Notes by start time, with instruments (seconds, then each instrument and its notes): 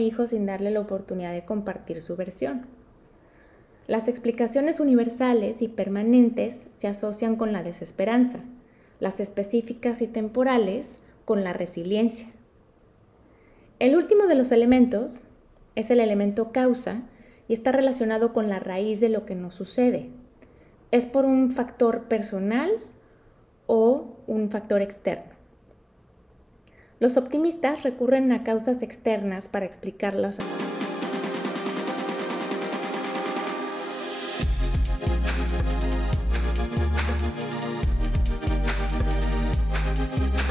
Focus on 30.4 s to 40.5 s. Already playing: tine electric piano F3 G#3 C4 D4 G4 A#4, analog synth pad G#3 A#3 F4 A#4, supersaw synth C4 F4 G#4 D5 G#5, riser
30.48 tine electric piano F3 G#3 C4 D4 A#4
30.60 snare, closed hi-hat
30.79 tine electric piano F3 G#3 C4 D4, supersaw synth C4 F4 G#4 D5 G#5, snare, closed hi-hat
30.83 tine electric piano G4
31.01 tine electric piano F3 G3 C4 D#4 G4, analog synth pad G3 A#3 D#4 A#4, supersaw synth C4 F4 G4 D#5 G5, snare, closed hi-hat
31.13 snare
31.24 snare, closed hi-hat
31.33 tine electric piano F3 G3 C4 D#4 A#4, snare
31.44 tine electric piano F3 G3 C4 D#4 G4, supersaw synth C4 F4 G4 D#5 G5, snare, closed hi-hat
31.56 snare, closed hi-hat
31.61 closed hi-hat
31.66 snare, closed hi-hat
31.70 closed hi-hat
31.73 tine electric piano F3 G3 C4, snare, closed hi-hat
31.77 tine electric piano D#4 A#4
31.86 tine electric piano F3 G3 C4 D#4 G4, supersaw synth C4 F4 G4 D#5 G5, snare, closed hi-hat
31.98 snare
32.09 snare, closed hi-hat
32.18 tine electric piano F3 G3 C4 D#4 A#4, snare
32.29 tine electric piano F3 G3 C4 D#4 G4, supersaw synth C4 F4 G4 D#5 G5, snare, closed hi-hat
32.41 snare
32.51 snare, closed hi-hat
32.61 tine electric piano F3 G3 C4 D#4 A#4, snare
32.72 tine electric piano F3 G#3 C4 D#4 G4, analog synth pad G#3 C4 G4 C5, supersaw synth C4 F4 G#4 D#5 G#5, snare, closed hi-hat
32.83 snare
32.93 tine electric piano F3 G#3 C4 D#4 G4, supersaw synth C4 F4 G#4 D#5 G#5, snare, closed hi-hat
33.04 snare
33.14 tine electric piano F3 G#3 C4 D#4 G4, supersaw synth C4 F4 G#4 D#5 G#5, snare, closed hi-hat
33.26 snare, closed hi-hat
33.31 closed hi-hat
33.35 tine electric piano F3 G#3 C4 D#4 G4, supersaw synth C4 F4 G#4 D#5 G#5, snare, closed hi-hat
33.40 closed hi-hat
33.43 snare, closed hi-hat
33.58 supersaw synth C4 F4 G#4 D#5 G#5, reverse cymbal
33.79 supersaw synth C4 F4 G#4 D#5 G#5
34.00 supersaw synth C4 F4 G#4 D#5 G#5
34.21 supersaw synth C4 F4 G#4 D#5 G#5
34.43 808-style bass F1, analog synth pad D#3 F3 G#3 C4 F4, supersaw synth G#4 G#5, kick, closed hi-hat, crash
34.64 closed hi-hat
34.75 kick
34.85 closed hi-hat
35.07 808-style bass A#1, supersaw synth C4 F4 G#4 D#5 G#5, closed hi-hat
35.28 clap, closed hi-hat
35.49 closed hi-hat
35.60 808-style bass G#1, cross-stick
35.70 closed hi-hat
35.81 supersaw synth C4 F4 G#4 D#5 A#5, closed hi-hat
35.92 supersaw synth C4 F4 G#4 D#5 A#5, closed hi-hat
36.13 808-style bass A#1, analog synth pad D3 G#3 A#3, supersaw synth A#3 F4 D5, kick, closed hi-hat
36.34 clap, closed hi-hat
36.56 closed hi-hat
36.77 808-style bass D2, supersaw synth A#3 F4 G#4 D5 G#5, closed hi-hat
36.98 clap, closed hi-hat
37.09 cross-stick
37.19 closed hi-hat
37.41 closed hi-hat
37.51 supersaw synth A#3 F4 G#4 D5 A#5, closed hi-hat
37.62 supersaw synth A#3 F4 G#4 D5 A#5, closed hi-hat
37.83 808-style bass D#1, analog synth pad D#3 D5 G5, supersaw synth A#3 D#4 G4 D5 G5, kick, closed hi-hat
38.04 closed hi-hat
38.15 kick
38.26 closed hi-hat
38.47 808-style bass G1, supersaw synth A#3 D#4 G4 D5 G5, closed hi-hat
38.68 clap, closed hi-hat
38.90 closed hi-hat
39.00 808-style bass G1, cross-stick
39.11 closed hi-hat
39.22 supersaw synth A#3 D#4 G4 D5 A#5, closed hi-hat
39.32 supersaw synth A#3 D#4 G4 D5 A#5, closed hi-hat
39.53 808-style bass G#1, analog synth pad G#3 C4, kick, closed hi-hat
39.75 clap, closed hi-hat
39.96 closed hi-hat
40.17 808-style bass C2, supersaw synth C4 G4 G#4 D#5 G5, closed hi-hat
40.39 clap, closed hi-hat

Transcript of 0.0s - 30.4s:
hijo sin darle la oportunidad de compartir su versión. Las explicaciones universales y permanentes se asocian con la desesperanza, las específicas y temporales con la resiliencia. El último de los elementos es el elemento causa y está relacionado con la raíz de lo que nos sucede. ¿Es por un factor personal o un factor externo? Los optimistas recurren a causas externas para explicar las